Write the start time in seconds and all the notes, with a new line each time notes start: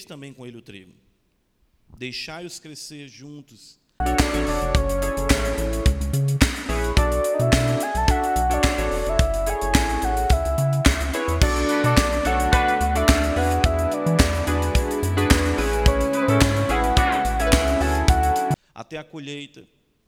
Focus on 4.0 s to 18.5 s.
Already playing: B1 F#5
4.06 D4 F#4 A4 C#5, closed hi-hat
4.19 D5, kick, snare, clap
4.33 A1 D4 F#4 A4 C#5, closed hi-hat
4.47 E1 D5, open hi-hat
4.62 F1, closed hi-hat
4.75 F#1 C#5, kick, closed hi-hat
4.89 closed hi-hat
5.02 E4 G#4 A4 C#5, closed hi-hat
5.17 F#1, closed hi-hat
5.30 A1, kick, snare, clap
5.45 closed hi-hat
5.58 A1, closed hi-hat
5.73 closed hi-hat
5.86 C#2, kick, closed hi-hat
6.00 C#2, closed hi-hat
6.13 C#3, closed hi-hat
6.28 closed hi-hat
6.41 kick, snare, clap
6.56 closed hi-hat
6.69 A#1 E4 G#4 B4 C#5, open hi-hat
6.84 closed hi-hat
6.96 B1 D4 F#4 A4 D5, kick, closed hi-hat
7.12 closed hi-hat
7.24 closed hi-hat
7.34 D#5
7.39 B2 E5, closed hi-hat
7.52 B2, kick, snare, clap
7.68 closed hi-hat
7.80 G#5, closed hi-hat
7.95 B1 A5, closed hi-hat
8.08 D4 F#4 A4 E5 F#5, kick, closed hi-hat
8.24 closed hi-hat
8.36 B1, closed hi-hat
8.50 D4 F#4 A4 C#5 D5, closed hi-hat
8.63 kick, snare, clap
8.78 A1 D4 F#4 A4 C#5, closed hi-hat
8.91 E1, open hi-hat
9.06 F1 E5, closed hi-hat
9.19 F#1, kick, closed hi-hat
9.34 closed hi-hat
9.46 E4 G#4 A4 C#5 G#5, closed hi-hat
9.61 F#1, closed hi-hat
9.74 A1, kick, snare, clap
9.89 closed hi-hat
10.02 A1 F#5, closed hi-hat
10.17 closed hi-hat
10.30 C#2 E5, kick, closed hi-hat
10.45 C#2, closed hi-hat
10.58 C#3, closed hi-hat
10.73 closed hi-hat
10.85 C#2, kick, snare, clap
11.00 C#2, closed hi-hat
11.14 E4 G#4 B4 C#5, closed hi-hat
11.28 E2, closed hi-hat
11.41 B1 D3 A3 B3 D4 F#4 A4 D5, kick, crash
11.56 closed hi-hat
11.69 D4 F#4 B4, closed hi-hat
11.84 B2 D4 F#4 A4 D5, closed hi-hat
11.97 B1, kick, snare, clap
12.12 closed hi-hat
12.24 B1 D4 F#4 A4 C#5 F#5, closed hi-hat
12.40 closed hi-hat
12.52 D4 F#4 B4, kick, closed hi-hat
12.68 closed hi-hat
12.80 D2, closed hi-hat
12.95 D4 F#4 A4 D5 E5, closed hi-hat
13.08 D2, kick, snare, clap
13.23 closed hi-hat
13.36 E2 D3 G#3 B3 D4 E4 F#4 G#4 B4 F#5, open hi-hat
13.51 closed hi-hat
13.64 E2 E5, kick, closed hi-hat
13.79 closed hi-hat
13.92 D5, closed hi-hat
14.06 E3, closed hi-hat
14.19 E2, kick, snare, clap
14.35 closed hi-hat
14.47 E2 D4 F#4 G#4 B4, closed hi-hat
14.62 closed hi-hat
14.75 kick, closed hi-hat
14.91 closed hi-hat
15.03 F#2, closed hi-hat
15.17 D4 F#4 G#4 B4, closed hi-hat
15.30 E2, kick, snare, clap
15.45 closed hi-hat
15.57 A1 C#3 G#3 A3 C#4 E4 G#4 B4, open hi-hat
15.73 closed hi-hat
15.86 C#5, kick, closed hi-hat
16.01 closed hi-hat
16.13 E4 G#4 B4, closed hi-hat
16.22 C5
16.28 A2 C#4 E4 A4 C#5, closed hi-hat
16.41 G#2, kick, snare, clap
16.57 closed hi-hat
16.69 A1 C#4 E4 G#4 B4 F#5, closed hi-hat
16.84 closed hi-hat
16.97 B3 D4 F#4, kick, closed hi-hat
17.12 closed hi-hat
17.25 A1, closed hi-hat
17.39 C#4 E4 G#4 A4 E5, closed hi-hat
17.47 B4
17.52 C#2, kick, snare, clap
17.68 closed hi-hat
17.80 D2 D3 F#3 C#4 E4 F#4 A4 G#5, open hi-hat
17.95 closed hi-hat
18.08 D2 F#5, kick, closed hi-hat
18.23 closed hi-hat
18.36 closed hi-hat
18.50 D3, closed hi-hat